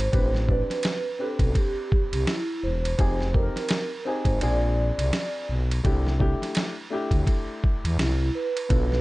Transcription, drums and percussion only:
0.00 ride
0.13 kick, ride
0.35 snare
0.49 kick
0.70 snare, ride
0.83 snare, hi-hat pedal, ride
1.39 kick, ride
1.55 kick, ride
1.92 kick
2.13 ride
2.27 snare, hi-hat pedal, ride
2.85 ride
2.99 kick, ride
3.21 snare
3.34 kick
3.56 snare, ride
3.69 snare, hi-hat pedal, ride
4.25 kick, ride
4.41 ride
4.99 ride
5.13 snare, hi-hat pedal, ride
5.71 ride
5.85 kick, ride
6.07 snare
6.20 kick
6.42 snare, ride
6.55 snare, hi-hat pedal, ride
7.11 kick, ride
7.27 kick, ride
7.64 kick
7.85 ride
7.99 snare, hi-hat pedal, ride
8.57 ride
8.70 kick, ride
8.92 snare

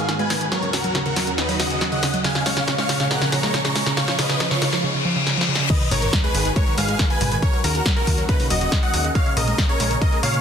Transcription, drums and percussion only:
0.09 snare, closed hi-hat
0.19 closed hi-hat
0.30 snare, open hi-hat, mid tom
0.41 closed hi-hat
0.52 snare, closed hi-hat
0.63 closed hi-hat
0.73 snare, open hi-hat
0.84 closed hi-hat
0.95 snare, closed hi-hat
1.06 closed hi-hat
1.16 snare, open hi-hat
1.27 closed hi-hat
1.38 snare, closed hi-hat
1.49 open hi-hat, mid tom
1.60 snare, open hi-hat
1.70 closed hi-hat
1.81 snare, closed hi-hat
1.92 closed hi-hat
2.03 snare, open hi-hat
2.14 closed hi-hat
2.24 snare, closed hi-hat
2.35 snare, closed hi-hat
2.46 snare, open hi-hat, mid tom
2.57 snare, closed hi-hat
2.68 snare, closed hi-hat
2.78 snare, closed hi-hat
2.89 snare, open hi-hat
3.00 snare, closed hi-hat
3.11 snare, closed hi-hat
3.22 snare, closed hi-hat
3.32 snare, open hi-hat
3.43 snare, closed hi-hat
3.54 snare, closed hi-hat
3.65 snare, closed hi-hat
3.76 snare, open hi-hat, mid tom
3.86 snare, closed hi-hat
3.97 snare, closed hi-hat
4.08 snare, closed hi-hat
4.19 snare, open hi-hat
4.29 snare, closed hi-hat
4.40 snare, closed hi-hat
4.51 snare, closed hi-hat
4.62 snare, open hi-hat
4.73 snare, closed hi-hat
5.27 snare
5.41 snare
5.55 snare
5.70 kick, closed hi-hat, crash
5.81 closed hi-hat
5.91 open hi-hat, mid tom
6.02 closed hi-hat
6.13 kick, snare, closed hi-hat
6.24 closed hi-hat
6.35 open hi-hat
6.45 closed hi-hat
6.56 kick, closed hi-hat
6.67 closed hi-hat
6.78 open hi-hat
6.88 closed hi-hat
6.99 kick, snare, closed hi-hat
7.10 closed hi-hat
7.21 open hi-hat, mid tom
7.32 closed hi-hat
7.42 kick, closed hi-hat
7.53 closed hi-hat
7.64 open hi-hat
7.75 closed hi-hat
7.86 kick, snare, closed hi-hat
7.96 closed hi-hat
8.07 kick, open hi-hat
8.18 closed hi-hat
8.29 kick, closed hi-hat
8.40 open hi-hat, mid tom
8.50 open hi-hat
8.61 closed hi-hat
8.72 kick, snare, closed hi-hat
8.83 closed hi-hat
8.94 open hi-hat
9.04 closed hi-hat
9.15 kick, closed hi-hat
9.26 closed hi-hat
9.37 open hi-hat, mid tom
9.48 closed hi-hat
9.58 kick, snare, closed hi-hat
9.69 closed hi-hat
9.80 open hi-hat
9.91 closed hi-hat
10.01 kick, closed hi-hat
10.12 closed hi-hat
10.23 open hi-hat
10.34 closed hi-hat

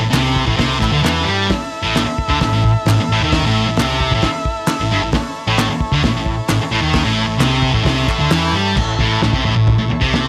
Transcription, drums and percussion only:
0.13 snare, clap, open hi-hat
0.36 kick
0.48 kick
0.59 kick, snare, open hi-hat
0.82 kick, clap
1.04 snare, clap, open hi-hat
1.50 kick, snare, open hi-hat
1.95 snare, clap, open hi-hat
2.18 kick
2.30 kick
2.41 kick, snare, open hi-hat
2.64 kick
2.86 snare, clap, open hi-hat
3.32 kick, snare, open hi-hat
3.77 snare, clap, open hi-hat
4.00 kick
4.12 kick
4.22 kick, snare, open hi-hat
4.45 kick
4.67 snare, clap, open hi-hat
5.12 kick, snare, open hi-hat
5.58 snare, clap, open hi-hat
5.81 kick
5.92 kick
6.03 kick, snare, open hi-hat
6.26 kick
6.48 snare, clap, open hi-hat
6.93 kick, snare, open hi-hat
7.40 snare, clap, open hi-hat
7.62 kick
7.74 kick
7.85 kick, snare, open hi-hat
8.08 kick, clap
8.30 snare, clap, open hi-hat
8.76 kick, floor tom, crash
8.99 kick, floor tom
9.22 snare, floor tom
9.33 kick
9.45 floor tom
9.67 kick, floor tom
9.90 floor tom
10.02 kick
10.13 snare, floor tom

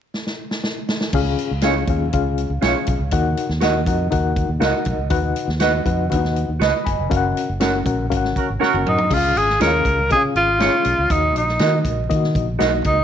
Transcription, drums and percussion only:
0.14 snare
0.27 snare
0.51 snare
0.64 snare
0.89 snare
1.01 snare
1.13 kick, crash
1.39 closed hi-hat
1.61 snare, closed hi-hat
1.87 kick, closed hi-hat
2.13 kick, closed hi-hat
2.38 closed hi-hat
2.62 snare, closed hi-hat
2.87 kick, closed hi-hat
3.11 kick, closed hi-hat
3.37 closed hi-hat
3.50 snare
3.61 snare, closed hi-hat
3.86 kick, closed hi-hat
4.12 kick, closed hi-hat
4.36 kick, closed hi-hat
4.62 snare, closed hi-hat
4.85 kick, closed hi-hat
5.10 kick, closed hi-hat
5.36 closed hi-hat
5.49 snare
5.60 snare, closed hi-hat
5.86 kick, closed hi-hat
6.12 kick, closed hi-hat
6.25 snare
6.36 closed hi-hat
6.61 snare, closed hi-hat
6.86 kick, closed hi-hat
7.11 kick, closed hi-hat
7.37 closed hi-hat
7.60 snare, closed hi-hat
7.86 kick, closed hi-hat
8.12 kick, closed hi-hat
8.25 snare
8.36 kick, closed hi-hat
8.62 snare
8.75 high tom
8.87 mid tom
8.98 floor tom
9.11 kick, crash
9.37 closed hi-hat
9.50 snare
9.61 snare, closed hi-hat
9.85 kick, closed hi-hat
10.10 kick, closed hi-hat
10.36 closed hi-hat
10.60 snare, closed hi-hat
10.85 closed hi-hat
11.10 kick, closed hi-hat
11.36 closed hi-hat
11.48 snare
11.59 snare, closed hi-hat
11.85 kick, closed hi-hat
12.11 kick, closed hi-hat
12.24 snare
12.35 kick, closed hi-hat
12.60 snare, closed hi-hat
12.84 kick, closed hi-hat

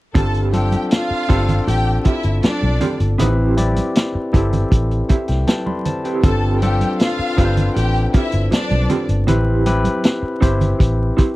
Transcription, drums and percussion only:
0.15 kick, closed hi-hat, muted conga, low conga
0.34 closed hi-hat
0.53 closed hi-hat, muted conga, high conga
0.72 closed hi-hat, high conga
0.91 snare, closed hi-hat
1.30 kick, closed hi-hat, muted conga
1.49 closed hi-hat, low conga
1.68 closed hi-hat, muted conga
2.05 kick, closed hi-hat
2.23 closed hi-hat
2.43 snare, closed hi-hat, muted conga, high conga
2.63 high conga
2.81 closed hi-hat, low conga
3.00 closed hi-hat
3.19 closed hi-hat, low conga
3.58 closed hi-hat, high conga
3.76 closed hi-hat, high conga
3.95 snare, closed hi-hat, muted conga
4.34 kick, closed hi-hat
4.53 closed hi-hat, low conga
4.72 kick, closed hi-hat
4.91 closed hi-hat
5.09 kick, closed hi-hat
5.28 snare, closed hi-hat
5.47 snare, closed hi-hat, muted conga, high conga
5.67 high conga
5.85 closed hi-hat, low conga
6.05 closed hi-hat
6.23 kick, closed hi-hat, muted conga, low conga
6.62 closed hi-hat, high conga
6.81 closed hi-hat, high conga
7.00 snare, closed hi-hat, muted conga
7.38 kick, closed hi-hat, muted conga
7.57 closed hi-hat, low conga
7.76 closed hi-hat
7.96 closed hi-hat
8.14 kick, closed hi-hat
8.32 closed hi-hat
8.52 snare, closed hi-hat, high conga
8.71 closed hi-hat, high conga
8.90 closed hi-hat, low conga
9.09 closed hi-hat
9.28 closed hi-hat, muted conga, low conga
9.66 closed hi-hat, high conga
9.84 closed hi-hat, high conga
10.04 snare, closed hi-hat, muted conga
10.42 kick, closed hi-hat
10.61 closed hi-hat, low conga
10.80 kick, closed hi-hat
11.18 kick, closed hi-hat, muted conga

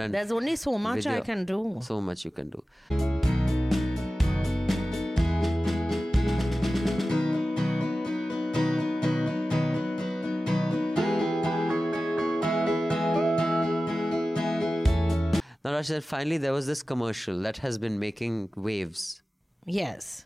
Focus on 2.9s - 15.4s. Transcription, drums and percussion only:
2.99 closed hi-hat
3.23 kick, closed hi-hat
3.48 closed hi-hat
3.71 snare, closed hi-hat
3.96 closed hi-hat
4.20 kick, closed hi-hat
4.44 closed hi-hat
4.69 snare, closed hi-hat
4.94 closed hi-hat
5.18 kick, snare
5.42 snare
5.66 snare
5.91 snare
6.14 kick, snare
6.27 snare
6.38 snare
6.50 snare
6.62 snare
6.74 snare
6.85 snare
6.98 snare
14.85 kick, closed hi-hat
15.10 closed hi-hat
15.33 snare, closed hi-hat

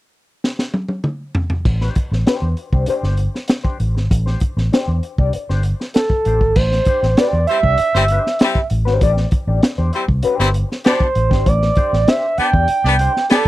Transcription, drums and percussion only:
0.44 snare
0.59 snare
0.74 high tom
0.89 high tom
1.04 mid tom
1.35 floor tom
1.50 floor tom
1.65 kick, crash
1.81 snare
1.95 kick, closed hi-hat
2.13 snare
2.27 snare, closed hi-hat
2.57 closed hi-hat
2.73 kick
2.86 closed hi-hat
3.04 snare
3.17 closed hi-hat
3.35 snare
3.48 snare, closed hi-hat
3.65 kick
3.80 closed hi-hat
3.97 snare
4.11 kick, closed hi-hat
4.27 snare
4.40 kick, closed hi-hat
4.58 snare
4.73 snare, closed hi-hat
5.03 closed hi-hat
5.18 kick
5.33 closed hi-hat
5.50 snare
5.63 closed hi-hat
5.81 snare
5.94 snare, closed hi-hat
6.10 kick
6.25 closed hi-hat
6.41 kick
6.56 kick, crash
6.72 snare
6.85 kick, closed hi-hat
7.03 snare
7.17 snare, closed hi-hat
7.47 closed hi-hat
7.63 kick
7.78 closed hi-hat
7.95 snare
8.08 closed hi-hat
8.27 snare
8.39 snare, closed hi-hat
8.55 kick
8.70 closed hi-hat
8.87 snare
9.01 kick, closed hi-hat
9.17 snare
9.31 kick, closed hi-hat
9.63 snare, closed hi-hat
9.93 closed hi-hat
10.08 kick
10.23 closed hi-hat
10.41 snare
10.54 closed hi-hat
10.72 snare
10.84 snare, closed hi-hat
11.00 kick
11.15 closed hi-hat
11.31 kick, snare
11.46 kick, closed hi-hat
11.62 snare
11.75 kick, closed hi-hat
11.94 snare
12.08 snare, closed hi-hat
12.38 closed hi-hat
12.53 kick
12.68 closed hi-hat
12.85 snare
12.99 closed hi-hat
13.17 snare
13.30 snare, closed hi-hat

